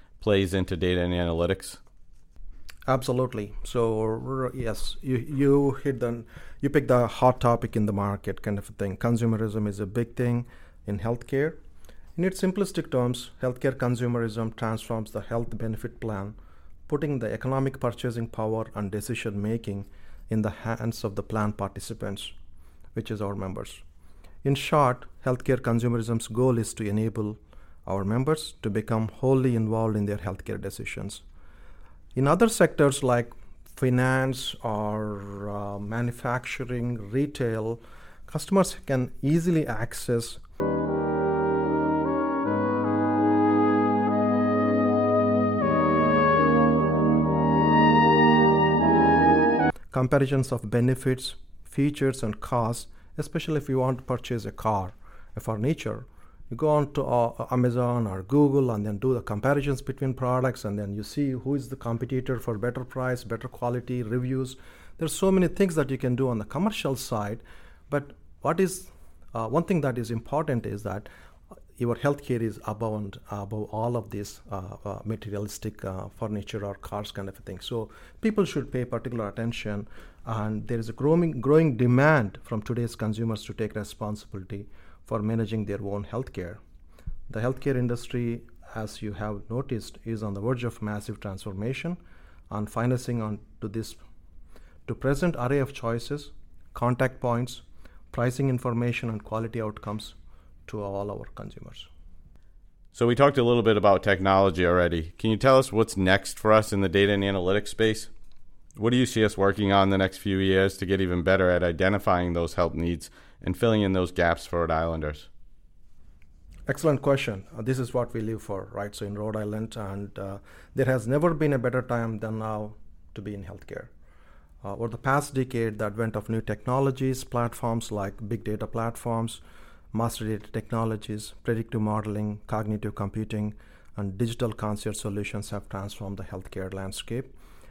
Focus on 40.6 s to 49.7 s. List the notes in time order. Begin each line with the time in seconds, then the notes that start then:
Already playing: D#2 G3 C#4 D#4 B4
40.87 G4 A#4
41.66 D#4
42.05 C#4 C#5
42.45 G#2 G#3 B3 D#4 B4
42.84 G#4
44.08 B3 D#5
44.49 C#4
44.86 B3
45.61 D#2 G3 A#3 D#4 C#5
45.99 G#3
46.37 A#3 C#4
46.79 G3 D#4
47.21 G3 A#3 C#4 A#5
47.61 G#3 D#4
47.99 A#3 G4
48.38 G3
48.77 E2 G#3 C#4 E4 G#5
49.18 A#3 D#4
49.57 D#2 B3 C#4 D#4 F#5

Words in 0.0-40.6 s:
plays into data and analytics? Absolutely. So yes, you you hit the you pick the hot topic in the market kind of a thing. Consumerism is a big thing in healthcare. In its simplistic terms, healthcare consumerism transforms the health benefit plan, putting the economic purchasing power and decision making in the hands of the plan participants, which is our members. In short, healthcare consumerism's goal is to enable our members to become wholly involved in their healthcare decisions. In other sectors like finance or uh, manufacturing, retail, customers can easily access